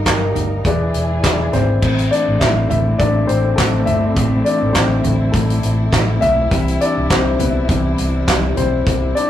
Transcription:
0.00 0.32 G2 medium
0.00 0.61 G3 medium
0.00 0.07 D#4 medium
0.00 0.63 D#4 medium
0.00 0.07 G4 medium
0.00 0.07 A#4 medium
0.00 0.63 A#4 medium
0.00 0.07 D#5 medium
0.06 0.30 G1 medium
0.06 0.54 D#4 medium
0.06 0.54 G4 medium
0.06 0.54 A#4 medium
0.06 0.54 D#5 medium
0.06 kick medium
0.06 snare medium
0.06 clap medium
0.06 closed hi-hat medium
0.35 0.59 G1 medium
0.35 closed hi-hat medium
0.35 floor tom medium
0.64 0.89 E1 medium
0.64 1.81 E3 medium
0.64 1.49 E3 medium
0.64 1.81 D4 medium
0.64 1.12 E4 medium
0.64 1.81 G#4 medium
0.64 1.13 G#4 medium
0.64 1.12 B4 medium
0.64 1.13 D5 medium
0.64 kick medium
0.64 closed hi-hat medium
0.94 1.18 E1 medium
0.94 closed hi-hat medium
1.23 1.48 E1 medium
1.23 1.71 E4 medium
1.23 1.71 G#4 medium
1.23 1.71 B4 medium
1.23 1.52 D5 medium
1.23 1.51 B5 medium
1.23 kick medium
1.23 snare medium
1.23 clap medium
1.23 closed hi-hat medium
1.53 1.77 G#1 medium
1.53 1.81 C4 medium
1.53 2.13 C5 medium
1.53 1.80 D5 medium
1.53 snare soft
1.53 closed hi-hat medium
1.53 floor tom medium
1.80 2.06 A1 medium
1.80 2.66 E3 soft
1.80 6.47 A3 medium
1.80 2.66 A3 soft
1.80 6.47 C4 medium
1.80 2.66 C4 medium
1.80 9.29 E4 medium
1.80 kick loud
1.80 crash medium
1.99 closed hi-hat soft
2.11 2.18 D4 medium
2.11 2.18 D5 medium
2.11 closed hi-hat medium
2.28 2.39 A1 medium
2.40 2.65 A1 medium
2.40 2.68 E4 medium
2.40 2.68 E5 medium
2.40 kick medium
2.40 snare medium
2.40 clap medium
2.40 closed hi-hat medium
2.69 2.94 A1 medium
2.69 2.77 E4 medium
2.69 2.76 E5 medium
2.69 closed hi-hat medium
2.69 floor tom medium
2.98 3.24 A1 medium
2.98 3.27 D4 medium
2.98 3.29 D5 medium
2.98 kick loud
2.98 closed hi-hat medium
3.27 3.53 A1 medium
3.27 3.56 C4 medium
3.27 3.58 C5 medium
3.27 closed hi-hat medium
3.56 3.65 A3 medium
3.56 3.63 A4 medium
3.56 kick medium
3.56 snare loud
3.56 clap medium
3.56 closed hi-hat medium
3.86 4.12 G1 medium
3.86 4.42 E4 medium
3.86 4.47 E5 loud
3.86 closed hi-hat medium
3.86 floor tom medium
4.15 4.41 A1 medium
4.15 6.47 E3 soft
4.15 5.32 A3 soft
4.15 4.74 C4 medium
4.15 kick loud
4.15 closed hi-hat medium
4.45 4.74 D4 medium
4.45 4.76 D5 medium
4.45 closed hi-hat medium
4.62 4.73 A1 medium
4.73 4.99 A1 medium
4.73 5.30 C4 medium
4.73 5.35 C5 medium
4.73 kick medium
4.73 snare medium
4.73 clap medium
4.73 closed hi-hat medium
5.04 5.29 A1 medium
5.04 closed hi-hat medium
5.04 floor tom medium
5.32 5.58 A1 loud
5.32 5.89 A3 medium
5.32 5.88 A4 medium
5.32 kick loud
5.32 closed hi-hat medium
5.50 closed hi-hat medium
5.63 5.88 A1 medium
5.63 closed hi-hat medium
5.93 kick medium
5.93 snare loud
5.93 clap medium
5.93 closed hi-hat medium
6.21 6.46 B1 medium
6.21 6.77 E4 medium
6.21 6.82 E5 loud
6.21 closed hi-hat medium
6.21 floor tom medium
6.50 6.76 C2 medium
6.50 9.29 C3 medium
6.50 7.36 E3 soft
6.50 9.29 G3 medium
6.50 7.36 G3 soft
6.50 7.11 C4 medium
6.50 kick loud
6.50 closed hi-hat medium
6.68 closed hi-hat soft
6.81 7.09 D4 medium
6.81 7.11 D5 medium
6.81 closed hi-hat medium
6.97 7.08 C2 medium
7.10 7.34 C2 medium
7.10 7.39 C4 medium
7.10 7.41 C5 medium
7.10 kick medium
7.10 snare medium
7.10 clap medium
7.10 closed hi-hat medium
7.39 7.64 C2 medium
7.39 8.24 B3 medium
7.39 8.24 B4 medium
7.39 closed hi-hat medium
7.39 floor tom medium
7.69 7.93 C2 loud
7.69 7.95 E3 soft
7.69 7.96 G3 soft
7.69 7.96 C4 medium
7.69 kick loud
7.69 closed hi-hat medium
7.98 8.23 C2 medium
7.98 closed hi-hat medium
8.28 8.52 C2 medium
8.28 kick medium
8.28 snare loud
8.28 clap medium
8.28 closed hi-hat medium
8.57 8.82 B1 medium
8.57 9.13 C4 medium
8.57 9.18 C5 medium
8.57 closed hi-hat medium
8.57 floor tom medium
8.87 9.11 C2 medium
8.87 kick loud
8.87 closed hi-hat medium
9.15 9.23 D4 medium
9.15 9.22 D5 medium
9.15 closed hi-hat medium

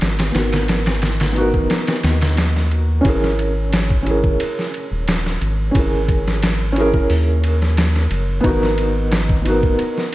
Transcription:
0.00 0.31 G#1 medium
0.00 0.30 B3 medium
0.00 0.31 D#4 medium
0.00 0.32 F#4 medium
0.00 0.33 A#4 medium
0.00 snare medium
0.00 ride medium
0.19 snare loud
0.19 ride medium
0.32 1.67 G#1 medium
0.32 1.31 B3 medium
0.32 1.32 D#4 medium
0.32 snare loud
0.32 ride medium
0.37 1.33 F#4 medium
0.37 1.35 A#4 medium
0.53 snare loud
0.53 ride medium
0.68 snare loud
0.68 ride medium
0.86 snare loud
0.86 ride medium
1.02 snare loud
1.02 ride medium
1.20 snare loud
1.20 ride medium
1.32 2.99 B3 medium
1.32 3.00 D#4 medium
1.32 ride medium
1.38 3.02 F#4 medium
1.38 3.03 A#4 loud
1.54 kick medium
1.70 snare loud
1.70 ride medium
1.87 snare loud
1.87 ride medium
2.03 3.02 D#2 medium
2.03 snare loud
2.03 ride medium
2.21 snare loud
2.21 ride medium
2.37 snare loud
2.37 ride medium
2.56 snare medium
2.71 ride medium
3.01 4.37 G#1 medium
3.01 4.00 C#4 medium
3.01 4.02 E4 medium
3.01 kick loud
3.01 ride medium
3.06 4.03 G#4 medium
3.06 4.04 A#4 loud
3.24 snare soft
3.39 ride medium
3.73 snare loud
3.73 ride medium
3.90 kick loud
4.03 5.69 C#4 medium
4.03 5.70 E4 medium
4.03 ride medium
4.08 5.72 G#4 medium
4.08 5.73 A#4 medium
4.24 kick medium
4.40 ride medium
4.59 snare soft
4.74 ride medium
4.92 5.38 D#1 medium
5.08 snare loud
5.08 ride medium
5.26 snare medium
5.41 5.71 G#1 medium
5.41 ride medium
5.71 7.06 G#1 medium
5.71 6.70 C#4 medium
5.71 6.72 E4 medium
5.71 kick loud
5.71 ride medium
5.77 6.73 G#4 medium
5.77 6.74 A#4 medium
6.08 kick medium
6.08 ride medium
6.28 snare medium
6.43 snare loud
6.43 ride medium
6.72 8.39 C#4 loud
6.72 8.40 E4 medium
6.72 ride medium
6.78 8.41 G#4 medium
6.78 8.43 A#4 loud
6.94 kick medium
7.10 8.08 D#2 medium
7.10 open hi-hat medium
7.44 ride medium
7.62 snare soft
7.77 snare loud
7.77 ride medium
7.96 snare medium
8.11 8.41 F#1 loud
8.11 ride medium
8.41 9.76 G#1 medium
8.41 9.40 B3 loud
8.41 9.41 D#4 medium
8.41 kick loud
8.41 ride medium
8.46 9.42 F#4 medium
8.46 9.44 A#4 loud
8.63 snare soft
8.78 ride medium
9.11 snare loud
9.11 ride medium
9.29 kick medium
9.42 10.14 B3 medium
9.42 10.14 D#4 medium
9.42 ride medium
9.47 10.14 F#4 medium
9.47 10.14 A#4 medium
9.63 kick loud
9.79 ride medium
9.98 snare soft

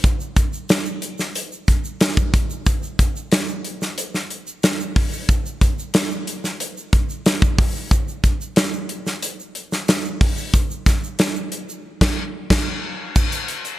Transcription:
0.04 kick loud
0.04 closed hi-hat medium
0.04 shaker medium
0.20 shaker soft
0.36 kick medium
0.36 closed hi-hat medium
0.36 shaker medium
0.53 shaker soft
0.69 snare loud
0.69 closed hi-hat medium
0.69 shaker medium
0.85 shaker soft
1.02 closed hi-hat medium
1.02 shaker soft
1.18 snare soft
1.18 shaker soft
1.35 closed hi-hat medium
1.35 shaker medium
1.52 shaker soft
1.68 kick medium
1.68 closed hi-hat medium
1.68 shaker medium
1.85 shaker soft
2.01 snare loud
2.01 closed hi-hat medium
2.01 shaker medium
2.17 kick loud
2.17 shaker soft
2.34 kick loud
2.34 closed hi-hat medium
2.50 shaker soft
2.66 kick loud
2.66 closed hi-hat medium
2.66 shaker medium
2.83 shaker soft
2.99 kick medium
2.99 closed hi-hat medium
2.99 shaker medium
3.16 shaker soft
3.32 snare loud
3.32 closed hi-hat medium
3.32 shaker medium
3.48 shaker soft
3.64 closed hi-hat medium
3.82 snare soft
3.82 shaker soft
3.98 closed hi-hat medium
3.98 shaker medium
4.14 snare soft
4.14 shaker soft
4.30 closed hi-hat medium
4.47 shaker soft
4.63 snare medium
4.63 closed hi-hat medium
4.63 shaker medium
4.80 shaker soft
4.96 kick medium
4.96 open hi-hat medium
5.13 shaker medium
5.29 kick medium
5.29 closed hi-hat medium
5.29 shaker medium
5.46 shaker soft
5.61 kick medium
5.61 closed hi-hat medium
5.61 shaker medium
5.79 shaker soft
5.94 snare loud
5.94 closed hi-hat medium
5.94 shaker medium
6.11 shaker soft
6.27 closed hi-hat medium
6.44 snare soft
6.44 shaker soft
6.60 closed hi-hat medium
6.60 shaker medium
6.77 shaker soft
6.93 kick medium
6.93 closed hi-hat medium
7.10 shaker soft
7.26 snare loud
7.26 closed hi-hat medium
7.26 shaker medium
7.42 kick loud
7.42 shaker soft
7.58 kick loud
7.58 open hi-hat medium
7.76 shaker soft
7.91 kick medium
7.91 closed hi-hat medium
7.91 shaker medium
8.08 shaker soft
8.24 kick medium
8.24 closed hi-hat medium
8.24 shaker medium
8.41 shaker soft
8.56 snare loud
8.56 closed hi-hat medium
8.56 shaker medium
8.73 shaker soft
8.89 closed hi-hat medium
9.06 snare soft
9.06 shaker soft
9.23 closed hi-hat medium
9.23 shaker medium
9.40 shaker soft
9.55 closed hi-hat soft
9.72 snare soft
9.72 shaker soft
9.88 snare loud
9.88 closed hi-hat medium
9.88 shaker medium
10.05 shaker soft
10.21 kick loud
10.21 open hi-hat medium
10.37 shaker soft
10.54 kick medium
10.54 closed hi-hat medium
10.54 shaker medium
10.71 shaker soft
10.86 kick medium
10.86 snare soft
10.86 closed hi-hat medium
10.86 shaker medium
11.03 shaker soft
11.19 snare loud
11.19 closed hi-hat medium
11.19 shaker medium
11.36 shaker soft
11.52 closed hi-hat medium
11.52 shaker soft
11.69 shaker soft
12.01 kick medium
12.01 snare loud
12.01 crash medium
12.50 kick medium
12.50 snare loud
12.50 crash medium
13.16 kick loud
13.16 crash medium
13.16 shaker medium
13.32 closed hi-hat medium
13.32 shaker soft
13.48 closed hi-hat medium
13.65 closed hi-hat soft
13.65 shaker soft

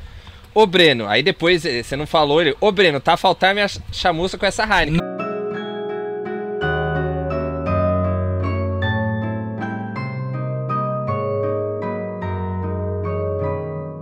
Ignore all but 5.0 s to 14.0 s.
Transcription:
5.00 6.62 B2 medium
5.00 7.99 F#3 soft
5.00 5.18 E4 medium
5.00 5.19 F#4 medium
5.00 7.65 D#5 medium
5.00 5.18 E5 medium
5.00 6.16 F#5 medium
5.00 5.67 D#6 medium
5.00 6.14 F#6 medium
5.18 5.50 G#3 medium
5.18 5.52 E4 soft
5.18 5.53 F#4 medium
5.18 6.63 E5 medium
5.18 6.63 E6 medium
5.51 6.24 G#3 medium
5.51 5.88 E4 medium
5.51 5.88 F#4 medium
5.51 6.62 G#5 medium
5.56 6.62 G#6 medium
5.89 6.25 E4 medium
5.89 6.24 F#4 medium
6.25 6.62 G#3 medium
6.25 6.63 E4 medium
6.25 6.95 F#4 medium
6.61 7.70 D#2 medium
6.61 8.88 F#5 medium
6.61 8.87 F#6 loud
6.95 7.30 C#4 medium
6.95 7.30 F#4 medium
7.30 7.69 A#3 soft
7.30 8.03 C#4 medium
7.30 8.86 F#4 medium
7.30 9.99 E5 medium
7.30 7.92 E6 medium
7.66 8.86 F#2 medium
7.66 8.86 D#5 medium
7.66 8.98 D#6 medium
8.04 8.42 C#4 soft
8.04 8.41 E4 medium
8.40 9.97 A3 soft
8.40 8.86 C#4 soft
8.40 9.22 E4 soft
8.40 8.86 C#5 medium
8.46 8.86 C#6 medium
8.82 9.97 A2 medium
8.82 9.98 A5 medium
8.82 9.97 A6 loud
9.22 9.59 C4 soft
9.22 9.59 E4 medium
9.58 10.68 G3 soft
9.58 11.08 C4 soft
9.58 9.99 E4 soft
9.58 11.08 G5 medium
9.62 11.08 G6 medium
9.95 11.07 C3 medium
9.95 11.08 C5 medium
9.95 11.07 C6 medium
10.33 10.69 A#3 soft
10.33 10.69 D#4 soft
10.69 11.08 G3 soft
10.69 11.42 A#3 soft
10.69 11.42 D#4 soft
10.69 14.02 D#5 medium
10.69 14.02 D#6 medium
11.07 12.25 G#2 medium
11.07 13.04 C#5 medium
11.07 12.38 C#6 medium
11.43 11.81 A#3 soft
11.43 11.81 D#4 medium
11.82 14.02 F#3 soft
11.82 13.40 A#3 soft
11.82 12.62 D#4 soft
11.82 12.25 B4 medium
11.82 12.24 B5 medium
12.21 13.48 F#2 medium
12.21 14.02 A#4 soft
12.21 14.02 A#5 medium
12.62 13.03 G#3 soft
12.62 13.04 D#4 soft
13.03 13.48 E3 soft
13.03 13.49 G#3 soft
13.03 14.02 D#4 soft
13.03 14.02 C#5 soft
13.03 14.02 C#6 medium
13.39 14.02 B2 soft
13.39 14.02 D#3 soft
13.39 14.02 A#3 soft
13.39 14.02 C#4 soft
13.43 14.02 B4 soft
13.43 14.02 B5 medium

